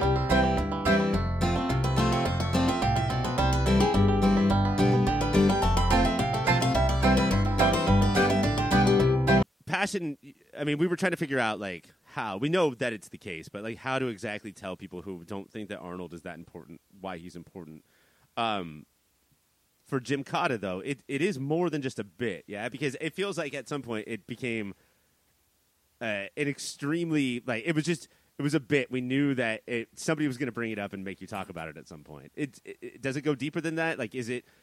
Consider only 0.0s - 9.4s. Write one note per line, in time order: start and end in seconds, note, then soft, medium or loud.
0.00 0.22 C2 loud
0.00 0.56 C3 medium
0.00 0.41 G3 medium
0.00 0.14 G4 medium
0.16 0.55 C4 medium
0.29 0.53 C2 medium
0.29 0.57 E3 loud
0.29 0.57 G3 medium
0.29 0.39 C4 medium
0.29 0.57 C4 medium
0.29 0.56 E4 medium
0.29 0.39 E4 medium
0.29 0.58 E4 loud
0.29 0.39 C5 loud
0.29 0.39 G5 medium
0.43 0.83 G4 medium
0.57 0.81 D2 medium
0.57 1.11 G2 medium
0.57 0.97 E4 medium
0.72 1.11 E3 medium
0.85 1.09 E2 medium
0.85 1.13 E3 medium
0.85 1.13 G3 medium
0.85 0.95 C4 medium
0.85 1.14 C4 medium
0.85 1.13 C4 loud
0.85 0.95 E4 loud
0.85 1.14 E4 loud
0.85 0.95 C5 loud
0.85 0.95 G5 loud
1.00 1.14 E4 medium
1.13 1.54 F1 loud
1.13 1.67 F2 medium
1.13 1.53 A3 medium
1.41 1.55 F3 medium
1.41 1.56 A3 loud
1.41 1.84 C4 medium
1.41 1.56 C4 medium
1.41 1.54 F4 loud
1.55 1.95 A3 medium
1.55 1.70 C4 medium
1.55 1.69 F4 medium
1.69 2.10 C2 medium
1.69 2.23 C3 loud
1.69 2.09 F4 medium
1.84 2.12 C4 medium
1.84 1.97 B4 medium
1.96 2.24 F3 medium
1.96 2.37 A3 medium
1.96 2.25 A3 medium
1.96 2.25 C4 medium
1.96 2.25 F4 loud
1.96 2.12 C5 medium
2.12 2.67 C4 medium
2.12 2.25 C#5 medium
2.25 2.66 F1 medium
2.25 2.79 F2 medium
2.25 2.65 F4 medium
2.25 2.40 C5 medium
2.40 2.79 A3 medium
2.40 2.54 C#5 medium
2.53 2.67 F3 loud
2.53 2.93 F3 medium
2.53 2.68 A3 medium
2.53 2.68 C4 loud
2.53 2.67 F4 loud
2.53 2.68 D5 medium
2.68 3.07 C4 medium
2.68 2.83 C4 soft
2.68 2.81 F4 medium
2.68 2.82 E5 loud
2.82 3.22 C2 medium
2.82 3.09 A2 loud
2.82 3.22 G4 medium
2.82 2.96 F5 medium
2.96 3.35 F4 medium
2.96 3.11 E5 medium
3.10 3.37 B2 medium
3.10 3.38 C4 medium
3.10 3.24 D5 medium
3.24 3.38 F3 medium
3.24 3.38 B4 medium
3.38 3.79 C2 loud
3.38 3.91 C3 medium
3.38 3.78 G3 medium
3.38 3.52 C5 medium
3.53 3.66 B4 loud
3.66 3.80 E3 medium
3.66 3.80 G3 loud
3.66 3.81 C4 loud
3.66 3.93 E4 medium
3.66 3.79 E4 loud
3.66 3.80 A4 medium
3.80 3.95 C4 medium
3.80 3.94 E4 medium
3.80 4.07 G4 medium
3.80 3.94 G#4 medium
3.94 4.35 G1 medium
3.94 4.48 G2 medium
3.94 4.34 E4 medium
3.94 4.46 G4 medium
4.08 4.48 G4 medium
4.22 4.49 E3 medium
4.22 4.49 G3 medium
4.22 4.51 C4 medium
4.22 4.49 C4 loud
4.22 4.50 E4 loud
4.37 4.50 E4 medium
4.50 4.71 G1 loud
4.50 5.03 G2 medium
4.50 4.90 G3 medium
4.65 4.92 B3 medium
4.78 5.02 B1 medium
4.78 4.92 D3 loud
4.78 4.92 G3 loud
4.78 4.93 B3 loud
4.78 5.05 G4 medium
4.78 4.91 G4 loud
4.92 5.32 B3 medium
4.92 5.07 B3 medium
4.92 5.05 G4 medium
5.07 5.30 A1 medium
5.07 5.32 D3 loud
5.07 5.46 G4 medium
5.21 5.48 G3 medium
5.21 5.34 B4 medium
5.33 5.58 G1 medium
5.33 5.48 D3 medium
5.33 5.48 G3 medium
5.33 5.48 B3 medium
5.33 5.63 D4 medium
5.33 5.47 G4 loud
5.33 5.48 D5 medium
5.48 5.62 G3 medium
5.48 5.63 B3 soft
5.48 5.62 G4 medium
5.48 5.62 G5 medium
5.62 6.03 F1 medium
5.62 6.16 F2 loud
5.62 6.02 A3 medium
5.62 5.76 A5 loud
5.77 6.04 C4 medium
5.77 5.90 B5 loud
5.90 6.04 F3 medium
5.90 6.05 A3 medium
5.90 6.00 C4 medium
5.90 6.05 C4 loud
5.90 6.00 F4 medium
5.90 6.04 F4 loud
5.90 6.18 G4 medium
5.90 6.00 C5 medium
5.90 6.04 G5 medium
5.90 6.00 A5 medium
6.05 6.44 C4 medium
6.05 6.20 C4 soft
6.05 6.18 F4 medium
6.05 6.18 E5 loud
6.19 6.43 A1 medium
6.19 6.72 C3 medium
6.19 6.58 G4 medium
6.19 6.33 F5 medium
6.33 6.60 A3 medium
6.33 6.48 A4 medium
6.46 6.70 B1 medium
6.46 6.61 F3 medium
6.46 6.61 A3 medium
6.46 6.56 C4 medium
6.46 6.61 C4 medium
6.46 6.56 F4 loud
6.46 6.75 F4 medium
6.46 6.59 F4 loud
6.46 6.56 C5 loud
6.46 6.61 C5 medium
6.46 6.56 A5 loud
6.60 6.75 A3 medium
6.60 6.75 C4 soft
6.60 6.74 F4 medium
6.60 6.74 F5 loud
6.75 7.15 C2 loud
6.75 7.28 C3 medium
6.75 7.17 G3 medium
6.75 6.89 E5 medium
6.89 7.28 E4 medium
6.89 7.03 D5 loud
7.02 7.29 E3 medium
7.02 7.30 G3 loud
7.02 7.12 C4 medium
7.02 7.43 C4 medium
7.02 7.30 C4 loud
7.02 7.12 E4 medium
7.02 7.30 E4 loud
7.02 7.17 C5 medium
7.02 7.12 C5 medium
7.02 7.12 G5 medium
7.17 7.59 G3 medium
7.17 7.30 B4 loud
7.31 7.71 G1 medium
7.31 7.84 G2 loud
7.31 7.71 E4 medium
7.31 7.44 C5 medium
7.45 7.72 C4 medium
7.45 7.58 E4 soft
7.58 7.85 E3 medium
7.58 7.87 G3 medium
7.58 7.86 G3 medium
7.58 7.68 C4 loud
7.58 7.86 C4 loud
7.58 7.68 E4 loud
7.58 7.87 E4 loud
7.58 7.73 G4 medium
7.58 7.69 C5 loud
7.58 7.69 G5 loud
7.73 7.87 C4 medium
7.73 7.87 C5 loud
7.87 8.08 G1 loud
7.87 8.41 G2 medium
7.87 9.27 G3 medium
7.87 8.01 B4 medium
8.01 8.41 B3 medium
8.01 8.15 D5 medium
8.15 8.39 G1 medium
8.15 8.29 D3 loud
8.15 8.29 G3 medium
8.15 8.25 B3 medium
8.15 8.30 B3 loud
8.15 8.42 D4 medium
8.15 8.25 G4 medium
8.15 8.28 G4 loud
8.15 8.25 D5 medium
8.15 8.29 F5 loud
8.15 8.25 G5 medium
8.30 8.44 B3 soft
8.30 8.43 G4 medium
8.30 8.57 G4 medium
8.30 8.43 E5 medium
8.43 8.67 A1 medium
8.43 8.69 D3 medium
8.43 8.83 D4 medium
8.43 8.57 D5 medium
8.58 9.43 G4 medium
8.58 8.71 C5 medium
8.71 8.95 B1 medium
8.71 8.98 D3 medium
8.71 8.98 G3 medium
8.71 8.81 B3 medium
8.71 9.00 B3 medium
8.71 8.99 B3 medium
8.71 8.81 G4 medium
8.71 8.99 G4 loud
8.71 8.85 B4 loud
8.71 8.81 D5 loud
8.71 8.81 G5 loud
8.86 8.99 D4 medium
8.86 9.12 G4 medium
8.99 9.40 C2 medium
8.99 9.43 C3 loud
8.99 9.39 E4 medium
9.27 9.43 E3 medium
9.27 9.43 G3 medium
9.27 9.37 C4 medium
9.27 9.43 C4 medium
9.27 9.37 E4 medium
9.27 9.43 E4 loud
9.27 9.37 C5 medium
9.27 9.37 G5 loud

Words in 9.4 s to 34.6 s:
passion i mean we were trying to figure out like how we know that it's the case but like how to exactly tell people who don't think that arnold is that important why he's important um for Gymkata though it, it is more than just a bit yeah because it feels like at some point it became uh, an extremely like it was just it was a bit we knew that it, somebody was going to bring it up and make you talk about it at some point it, it, it does it go deeper than that like is it